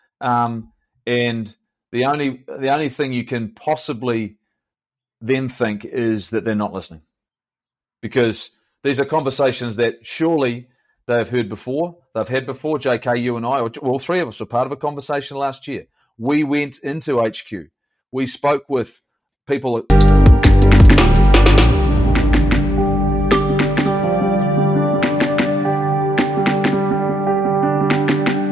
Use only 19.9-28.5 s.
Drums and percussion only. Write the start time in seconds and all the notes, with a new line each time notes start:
19.90 closed hi-hat
20.00 tambourine
20.08 closed hi-hat
20.26 kick, closed hi-hat
20.44 kick, snare, closed hi-hat, tambourine
20.62 closed hi-hat
20.72 snare
20.80 kick, closed hi-hat
20.85 closed hi-hat
20.90 snare
20.98 snare, closed hi-hat
21.16 closed hi-hat
21.34 snare, closed hi-hat
21.46 snare
21.52 closed hi-hat
21.58 snare
21.62 tambourine
22.16 snare
22.34 snare
22.52 snare
23.32 snare
23.60 snare
23.78 snare
25.03 snare
25.21 snare
25.39 snare
26.18 snare
26.47 snare
26.65 snare
27.91 snare
28.09 snare
28.27 snare